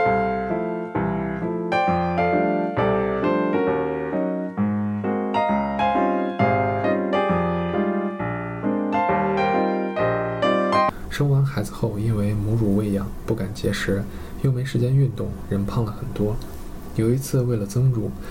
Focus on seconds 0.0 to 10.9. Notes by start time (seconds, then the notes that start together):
Already playing: A4 C5 F5
0.06 C2
0.49 F3 A3 E4
0.95 C2 E3
1.42 F3 A3 E4
1.72 C5 D5 G5
1.87 F2
2.18 A4 D5 F5
2.32 F3 G3 A3 D4
2.77 C2 C3 G4 A4 D5
3.22 F3 G3 A3 D4 C5
3.53 C#4 F#4 A#4
3.67 D#2
4.12 F#3 C#4 D#4
4.57 G#2
5.04 G#3 A#3 C4 F#4
5.34 D#5 F5 A#5
5.49 C#2
5.79 C5 F5 G#5
5.95 G3 C4 C#4 D#4 F4
6.39 G#1 C3 G#4 C5 F5
6.83 G3 C4 C#4 D#4 F4 D#5
7.13 G4 G#4 D5
7.29 F2
7.73 G3 G#3 D#4 F4
8.19 A#1
8.63 G#3 A#3 C4 D4
8.93 C5 F5 A5
9.09 D#2 G3
9.37 A#4 C5 G5
9.53 G3 C4 D#4 F4
9.96 A#1 G4 C5 D#5
10.42 G3 C4 D#4 F4 D5
10.72 D#5 G5 C6